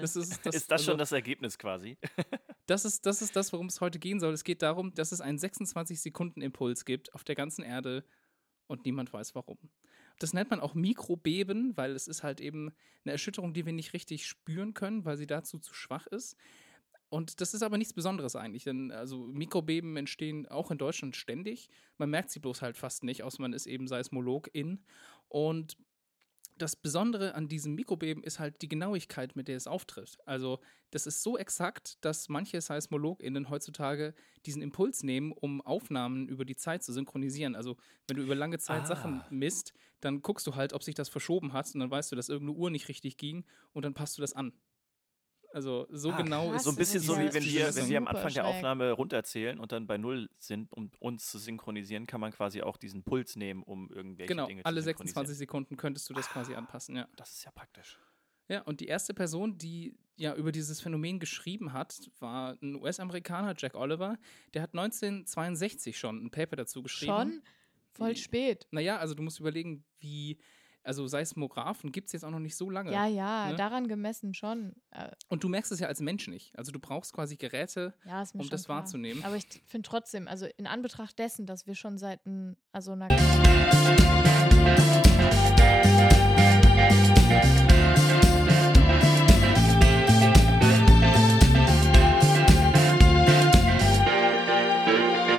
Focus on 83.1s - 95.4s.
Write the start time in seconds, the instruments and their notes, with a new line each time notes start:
83.17 fingered electric bass D2, tonewheel organ F3 C4 D4, string section F4 F5, muted clean electric guitar stroke, open hi-hat, tambourine
83.32 muted clean electric guitar stroke, closed hi-hat
83.44 clean electric guitar F4 C5 E5, kick, closed hi-hat, tambourine, muted conga
83.71 fingered electric bass D3, muted clean electric guitar stroke, open hi-hat, tambourine
83.85 clean electric guitar F4 C5 E5, closed hi-hat
83.98 fingered electric bass D2, kick, snare, closed hi-hat, tambourine, high conga
84.12 muted clean electric guitar stroke
84.24 fingered electric bass D3, clean electric guitar F4 C5 E5, open hi-hat, tambourine, low conga
84.39 muted clean electric guitar stroke, closed hi-hat
84.51 fingered electric bass D2, muted clean electric guitar stroke, kick, closed hi-hat, tambourine, muted conga
84.66 clean electric guitar F4 C5 E5
84.77 fingered electric bass D3, string section E4 E5, muted clean electric guitar stroke, open hi-hat, tambourine, muted conga
84.92 muted clean electric guitar stroke, closed hi-hat
85.04 fingered electric bass F1, muted clean electric guitar stroke, kick, snare, closed hi-hat, tambourine, high conga
85.19 clean electric guitar F4 C5 E5, snare, high conga
85.31 fingered electric bass G1, tonewheel organ F3 A#3 G4, string section G4 G5, muted clean electric guitar stroke, open hi-hat, tambourine
85.45 muted clean electric guitar stroke, closed hi-hat
85.57 clean electric guitar A#4 D5 F5, kick, closed hi-hat, tambourine, muted conga
85.83 fingered electric bass G2, muted clean electric guitar stroke, open hi-hat, tambourine
85.98 clean electric guitar A#4 D5 F5, closed hi-hat
86.10 fingered electric bass G1, kick, snare, closed hi-hat, tambourine, high conga
86.25 muted clean electric guitar stroke
86.37 fingered electric bass G2, clean electric guitar A#4 D5 F5, open hi-hat, tambourine, low conga
86.51 muted clean electric guitar stroke, closed hi-hat
86.63 fingered electric bass G1, muted clean electric guitar stroke, kick, closed hi-hat, tambourine, muted conga
86.77 clean electric guitar A#4 D5 F5
86.90 fingered electric bass G2, muted clean electric guitar stroke, open hi-hat, tambourine, muted conga
87.04 muted clean electric guitar stroke, closed hi-hat
87.16 fingered electric bass A#1, muted clean electric guitar stroke, kick, snare, closed hi-hat, tambourine, high conga
87.30 clean electric guitar A#4 D5 F5, high conga
87.42 fingered electric bass C2, muted clean electric guitar stroke, open hi-hat, tambourine
87.56 muted clean electric guitar stroke, closed hi-hat
87.68 fingered electric bass D2, tonewheel organ F3 C4 D4, clean electric guitar F4 C5 E5, string section F4 F5, kick, closed hi-hat, tambourine
87.95 fingered electric bass D3, muted clean electric guitar stroke, open hi-hat, tambourine
88.09 clean electric guitar F4 C5 E5, closed hi-hat
88.22 fingered electric bass D2, kick, snare, closed hi-hat, tambourine, high conga
88.35 muted clean electric guitar stroke
88.47 fingered electric bass D3, clean electric guitar F4 C5 E5, open hi-hat, tambourine, low conga
88.62 muted clean electric guitar stroke, closed hi-hat
88.75 fingered electric bass D2, string section E4 E5, muted clean electric guitar stroke, kick, closed hi-hat, muted conga
88.89 clean electric guitar F4 C5 E5
89.01 fingered electric bass D3, muted clean electric guitar stroke, open hi-hat, tambourine, muted conga
89.16 muted clean electric guitar stroke, closed hi-hat
89.28 fingered electric bass G1, muted clean electric guitar stroke, kick, snare, closed hi-hat, tambourine, high conga
89.43 clean electric guitar F4 C5 E5, high conga
89.55 fingered electric bass A1, tonewheel organ C3 A3 G4, string section G4 G5, muted clean electric guitar stroke, open hi-hat, tambourine
89.69 muted clean electric guitar stroke, closed hi-hat
89.81 clean electric guitar G4 C5 E5, kick, closed hi-hat, tambourine, muted conga
90.07 fingered electric bass A2, muted clean electric guitar stroke, open hi-hat, tambourine
90.21 clean electric guitar G4 C5 E5, closed hi-hat
90.35 fingered electric bass A1, kick, snare, closed hi-hat, tambourine, high conga
90.48 muted clean electric guitar stroke
90.61 fingered electric bass A2, clean electric guitar G4 C5 E5, string section A4 A5, open hi-hat, tambourine, low conga
90.75 muted clean electric guitar stroke, closed hi-hat
90.88 fingered electric bass A1, muted clean electric guitar stroke, kick, closed hi-hat, tambourine, muted conga
91.02 clean electric guitar G4 C5 E5
91.13 fingered electric bass A2, muted clean electric guitar stroke, open hi-hat, tambourine, muted conga
91.29 muted clean electric guitar stroke, closed hi-hat
91.41 fingered electric bass C2, muted clean electric guitar stroke, kick, snare, closed hi-hat, tambourine, high conga
91.55 clean electric guitar G4 C5 E5, high conga
91.67 fingered electric bass D2, tonewheel organ F3 C4 F4, string section G4 G5, muted clean electric guitar stroke, open hi-hat, tambourine
91.82 muted clean electric guitar stroke, closed hi-hat
91.94 clean electric guitar F4 C5 E5, kick, closed hi-hat, tambourine, muted conga
92.20 fingered electric bass D3, muted clean electric guitar stroke, open hi-hat, tambourine
92.35 clean electric guitar F4 C5 E5, closed hi-hat
92.48 fingered electric bass D2, kick, snare, closed hi-hat, tambourine, high conga
92.62 muted clean electric guitar stroke
92.74 fingered electric bass D3, clean electric guitar F4 C5 E5, string section F4 F5, open hi-hat, tambourine, low conga
92.89 muted clean electric guitar stroke, closed hi-hat
93.00 fingered electric bass D2, kick, closed hi-hat, tambourine, muted conga
93.15 muted clean electric guitar stroke
93.27 fingered electric bass D3, clean electric guitar F4 C5 E5, open hi-hat, tambourine, muted conga
93.41 muted clean electric guitar stroke, closed hi-hat
93.53 fingered electric bass F1, muted clean electric guitar stroke, kick, snare, closed hi-hat, tambourine, high conga
93.68 clean electric guitar F4 C5 E5, high conga
93.79 fingered electric bass G1, tonewheel organ F3 A#3 G4, string section G4 G5, muted clean electric guitar stroke, open hi-hat, tambourine
93.94 muted clean electric guitar stroke, closed hi-hat
94.06 clean electric guitar F4 A#4 D5
94.33 muted clean electric guitar stroke
94.48 clean electric guitar F4 A#4 D5
94.75 muted clean electric guitar stroke
94.87 clean electric guitar F4 A#4 D5
95.01 muted clean electric guitar stroke
95.13 string section F4 F5, muted clean electric guitar stroke
95.28 clean electric guitar F4 A#4 D5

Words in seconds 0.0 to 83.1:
Das ist das, ist das also, schon das Ergebnis quasi? das ist das, ist das worum es heute gehen soll. Es geht darum, dass es einen 26-Sekunden-Impuls gibt auf der ganzen Erde und niemand weiß warum. Das nennt man auch Mikrobeben, weil es ist halt eben eine Erschütterung, die wir nicht richtig spüren können, weil sie dazu zu schwach ist. Und das ist aber nichts Besonderes eigentlich, denn also Mikrobeben entstehen auch in Deutschland ständig. Man merkt sie bloß halt fast nicht, außer man ist eben Seismologin. Und das Besondere an diesem Mikrobeben ist halt die Genauigkeit, mit der es auftritt. Also, das ist so exakt, dass manche SeismologInnen heutzutage diesen Impuls nehmen, um Aufnahmen über die Zeit zu synchronisieren. Also, wenn du über lange Zeit Ah. Sachen misst, dann guckst du halt, ob sich das verschoben hat und dann weißt du, dass irgendeine Uhr nicht richtig ging und dann passt du das an. Also so Ah, genau krass, ist So ein bisschen so wie wenn wir, wenn wir am Anfang der. Aufnahme runterzählen und dann bei Null sind, um uns zu synchronisieren, kann man quasi auch diesen Puls nehmen, um irgendwelche Genau, Dinge alle zu synchronisieren. 26 Sekunden könntest du das quasi anpassen, ja. Das ist ja praktisch. Ja, und die erste Person, die ja über dieses Phänomen geschrieben hat, war ein US-Amerikaner, Jack Oliver. Der hat 1962 schon ein Paper dazu geschrieben. Schon? Voll spät. Naja, also du musst überlegen, wie, also Seismographen gibt es jetzt auch noch nicht so lange. Ja, ja, ne? daran gemessen schon. Äh, Und du merkst es ja als Mensch nicht. Also du brauchst quasi Geräte, ja, um das klar. wahrzunehmen. Aber ich finde trotzdem, also in Anbetracht dessen, dass wir schon seit ein, also einer